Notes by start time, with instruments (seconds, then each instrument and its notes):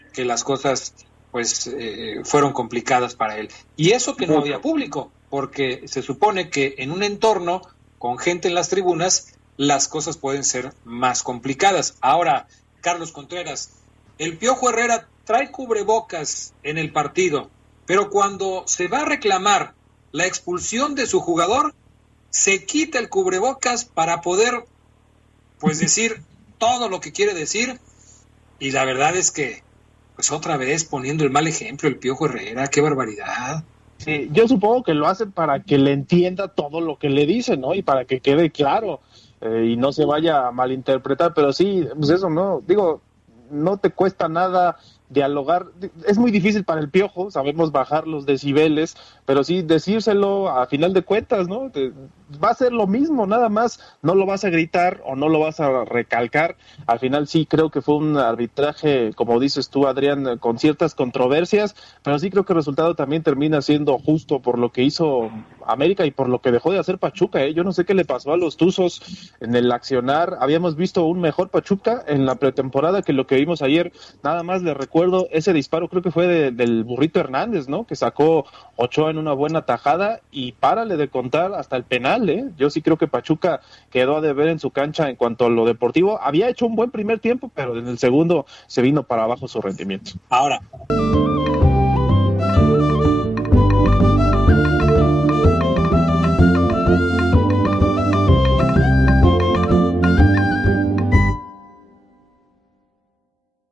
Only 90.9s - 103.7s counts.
Already playing: upright bass G1, harp A4 C5 E5 F#5, fiddle E5, tin whistle E6
90.97 steel-string acoustic guitar G3 A3 B3 D4, harp D5, tin whistle D6
91.12 upright bass D2, steel-string acoustic guitar G3 A3 B3 D4, fiddle C5, harp C5, tin whistle C6, bodhran
91.26 steel-string acoustic guitar G3, tin whistle D6
91.31 steel-string acoustic guitar A3 B3 D4, bodhran
91.36 harp C5, fiddle C5, tin whistle C6
91.45 steel-string acoustic guitar A3 B3 D4, harp B4, tin whistle B5, bodhran
91.54 bodhran
91.58 upright bass C2, steel-string acoustic guitar C3 E3 G3 C4 G4, harp G4, bodhran
91.63 fiddle G4, tin whistle G5
91.78 steel-string acoustic guitar G3 C4 G4, bodhran
91.92 steel-string acoustic guitar E3 G3 C4 G4, harp B4, fiddle B4
91.97 tin whistle B5
92.07 upright bass G2, steel-string acoustic guitar C3 E3 G3 C4 G4, harp C5, fiddle C5, tin whistle C6, bodhran
92.25 steel-string acoustic guitar E3 G3 C4 G4, bodhran
92.36 fiddle E5, harp E5 F#5
92.42 steel-string acoustic guitar C4 G4, tin whistle E6
92.46 steel-string acoustic guitar G3, bodhran
92.54 upright bass D2, steel-string acoustic guitar D2 A2 D3, fiddle D5, harp D5, tin whistle D6, bodhran
92.58 steel-string acoustic guitar A3 D4 F#4
92.65 bodhran
92.74 steel-string acoustic guitar D3 A3 D4 F#4, tin whistle E6, bodhran
92.79 harp D5, fiddle D5, tin whistle D6
92.87 steel-string acoustic guitar D3 A3 D4 F#4, bodhran
92.95 harp D5, tin whistle C6
92.99 fiddle D5, tin whistle D6
93.04 upright bass A1, steel-string acoustic guitar D2 A2 D3 A3 D4 F#4, bodhran
93.21 steel-string acoustic guitar D3 A3 D4 F#4, bodhran
93.37 steel-string acoustic guitar D3 A3 D4 F#4, bodhran
93.45 bodhran
93.51 upright bass G1, steel-string acoustic guitar G3 B3 D4, harp B4, fiddle B4, bodhran
93.55 steel-string acoustic guitar G4, tin whistle B5
93.60 steel-string acoustic guitar D4 G4
93.64 steel-string acoustic guitar B3, harp B4
93.70 fiddle B4, tin whistle B5, bodhran
93.76 steel-string acoustic guitar B3 D4 G4
93.83 upright bass G1, steel-string acoustic guitar G3 B3 D4, harp D5, fiddle D5, bodhran
93.87 steel-string acoustic guitar G4, tin whistle D6
93.93 bodhran
93.98 upright bass G1, steel-string acoustic guitar G3 B3 D4, harp D5, fiddle D5, bodhran
94.03 steel-string acoustic guitar G4, tin whistle D6
94.09 steel-string acoustic guitar B3 D4 G4
94.18 harp E5, fiddle E5, tin whistle E6, bodhran
94.24 steel-string acoustic guitar B3 D4 G4
94.30 steel-string acoustic guitar G3 B3 D4 G4, harp D5, fiddle D5, tin whistle D6, bodhran
94.46 steel-string acoustic guitar D2 A2 D3 A3 D4 F4, upright bass D2, harp F5, fiddle F5, tin whistle G6, bodhran
94.53 steel-string acoustic guitar D4 F4, tin whistle F6
94.57 steel-string acoustic guitar D3 A3
94.65 bodhran
94.71 steel-string acoustic guitar D3 A3 D4 F4
94.79 upright bass D2, steel-string acoustic guitar D3 A3 D4 F4, fiddle E5, harp E5, tin whistle E6, bodhran
94.88 bodhran
94.95 steel-string acoustic guitar D2 A2 D3 A3 D4 F4, upright bass D2, harp D5, fiddle D5, tin whistle E6, bodhran
95.01 steel-string acoustic guitar F4, tin whistle D6
95.06 steel-string acoustic guitar D3 A3 D4, harp D5
95.14 bodhran
95.18 steel-string acoustic guitar F4, harp D5
95.23 steel-string acoustic guitar D3 A3 D4
95.28 steel-string acoustic guitar D3 A3 D4, harp D5, fiddle D5, tin whistle D6, bodhran
95.32 steel-string acoustic guitar F4
95.42 upright bass E2, steel-string acoustic guitar E3 G3 C4 G4, fiddle E5, harp E5, tin whistle E6, bodhran
95.51 steel-string acoustic guitar G3 C4 G4
95.61 fiddle C5, harp C5, tin whistle C6, bodhran
95.66 steel-string acoustic guitar G3 C4 G4
95.74 upright bass E2, steel-string acoustic guitar E3 G3 C4 G4, harp D5, fiddle D5, tin whistle D6, bodhran
95.85 bodhran
95.90 upright bass E2, steel-string acoustic guitar E3 G3 C4 G4, harp E5, fiddle E5, tin whistle E6, bodhran
95.97 steel-string acoustic guitar G3 C4 G4
96.07 harp D5, fiddle D5, tin whistle D6, bodhran
96.14 steel-string acoustic guitar C4 G4
96.19 steel-string acoustic guitar G3, fiddle E5
96.23 steel-string acoustic guitar E3 G3 C4 G4, harp E5, tin whistle E6, bodhran
96.38 upright bass F2, steel-string acoustic guitar F3 A3 C4 F4, fiddle F5, harp F5, tin whistle F6, bodhran
96.47 steel-string acoustic guitar A3 C4 F4
96.55 harp D5, fiddle D5, tin whistle D6, bodhran
96.63 steel-string acoustic guitar A3 C4 F4
96.70 upright bass F2, steel-string acoustic guitar F3 A3 C4, harp E5, tin whistle E6, bodhran
96.75 steel-string acoustic guitar F4
96.84 upright bass F2, steel-string acoustic guitar F3 A3 C4, fiddle F5, harp F5, tin whistle F6, bodhran
96.89 steel-string acoustic guitar F4
96.99 steel-string acoustic guitar A3 C4
97.04 bodhran
97.10 steel-string acoustic guitar A3 C4 F4
97.17 steel-string acoustic guitar F3 A3 C4 F4, bodhran
97.32 upright bass G2, steel-string acoustic guitar G3 B3 D4 G4, fiddle B4, harp B4, tin whistle B5, bodhran
97.41 steel-string acoustic guitar B3 D4 G4
97.49 fiddle B4, harp B4, tin whistle B5, bodhran
97.58 steel-string acoustic guitar B3 D4 G4
97.64 upright bass G2, steel-string acoustic guitar G3 B3 D4 G4, harp D5, fiddle D5, tin whistle D6, bodhran
97.73 bodhran
97.79 upright bass G2, steel-string acoustic guitar G3 B3 D4 G4, fiddle D5, harp D5, tin whistle D6, bodhran
97.86 steel-string acoustic guitar B3 G4
97.96 harp E5, fiddle E5, tin whistle E6, bodhran
98.04 steel-string acoustic guitar B3 D4 G4
98.11 steel-string acoustic guitar G3 B3 D4, harp D5, fiddle D5, tin whistle D6, bodhran
98.15 steel-string acoustic guitar G4
98.26 upright bass C2, steel-string acoustic guitar C3 E3 G3 C4 G4, harp C5, fiddle C5, tin whistle C6, bodhran
98.38 steel-string acoustic guitar G3 C4
98.45 bodhran
98.51 steel-string acoustic guitar G3 C4 G4
98.58 upright bass C2, steel-string acoustic guitar E3 G3 C4, fiddle E5, harp E5, tin whistle E6, bodhran
98.62 steel-string acoustic guitar G4
98.69 bodhran
98.73 upright bass C2, steel-string acoustic guitar C3 E3 G3 C4, fiddle G5, harp G5, tin whistle G6, bodhran
98.78 steel-string acoustic guitar G4
98.84 steel-string acoustic guitar C4 G4
98.88 steel-string acoustic guitar G3
98.93 bodhran
98.99 steel-string acoustic guitar G3 C4 G4
99.06 steel-string acoustic guitar E3 G3 C4 G4, harp D5, bodhran
99.22 upright bass F2, steel-string acoustic guitar F3 A3 C4 F4, harp C5, fiddle C5, tin whistle C6, bodhran
99.31 steel-string acoustic guitar A3 C4 F4
99.40 fiddle C5, harp C5, tin whistle C6, bodhran
99.48 steel-string acoustic guitar A3 F4
99.52 upright bass F2, steel-string acoustic guitar F3 C4, fiddle D5, harp D5, bodhran
99.56 steel-string acoustic guitar A3 F4, tin whistle D6
99.63 bodhran
99.68 upright bass F2, steel-string acoustic guitar F3 C4, harp D5, fiddle D5, tin whistle E6, bodhran
99.72 steel-string acoustic guitar A3 F4, tin whistle D6
99.79 steel-string acoustic guitar A3 C4 F4
99.90 steel-string acoustic guitar F4, bodhran
99.96 steel-string acoustic guitar A3 C4
100.01 steel-string acoustic guitar F3 A3 C4, harp F5, fiddle F5, tin whistle F6, bodhran
100.05 steel-string acoustic guitar F4
100.17 upright bass G2, steel-string acoustic guitar G3 B3 D4 G4, harp G5, fiddle G5, tin whistle G6, bodhran
100.26 steel-string acoustic guitar B3 D4 G4
100.34 tin whistle G6 A6, bodhran
100.43 steel-string acoustic guitar B3 D4 G4
100.50 upright bass G2, steel-string acoustic guitar G3 B3 D4 G4, tin whistle F#6
100.55 tin whistle G6
100.64 upright bass G2, steel-string acoustic guitar G3 B3 D4 G4, bodhran
100.74 steel-string acoustic guitar B3 D4 G4
100.85 bodhran
100.91 steel-string acoustic guitar B3 D4 G4
100.97 steel-string acoustic guitar G3 B3 D4 G4, bodhran
101.12 upright bass G1, steel-string acoustic guitar G3 B3 D4, fiddle B5, harp B5, tin whistle B6, bodhran
101.17 steel-string acoustic guitar G4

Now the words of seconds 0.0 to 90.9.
que las cosas pues eh, fueron complicadas para él. Y eso que no había público, porque se supone que en un entorno con gente en las tribunas, las cosas pueden ser más complicadas. Ahora, Carlos Contreras, el Piojo Herrera trae cubrebocas en el partido, pero cuando se va a reclamar la expulsión de su jugador, se quita el cubrebocas para poder, pues decir todo lo que quiere decir. Y la verdad es que, pues otra vez poniendo el mal ejemplo, el Piojo Herrera, qué barbaridad. Sí, yo supongo que lo hacen para que le entienda todo lo que le dicen, ¿no? Y para que quede claro eh, y no se vaya a malinterpretar, pero sí, pues eso, ¿no? Digo, no te cuesta nada dialogar. Es muy difícil para el piojo, sabemos bajar los decibeles, pero sí decírselo a final de cuentas, ¿no? Va a ser lo mismo, nada más, no lo vas a gritar o no lo vas a recalcar. Al final sí creo que fue un arbitraje, como dices tú, Adrián, con ciertas controversias, pero sí creo que el resultado también termina siendo justo por lo que hizo América y por lo que dejó de hacer Pachuca. ¿eh? Yo no sé qué le pasó a los Tuzos en el accionar. Habíamos visto un mejor Pachuca en la pretemporada que lo que vimos ayer. Nada más le recuerdo ese disparo, creo que fue del burrito Hernández, ¿no? Que sacó Ochoa en una buena tajada y párale de contar hasta el penal. ¿eh? Yo sí creo que Pachuca quedó a deber en su cancha en cuanto a lo deportivo. Había hecho un buen primer tiempo, pero en el segundo se vino para abajo su rendimiento. Ahora,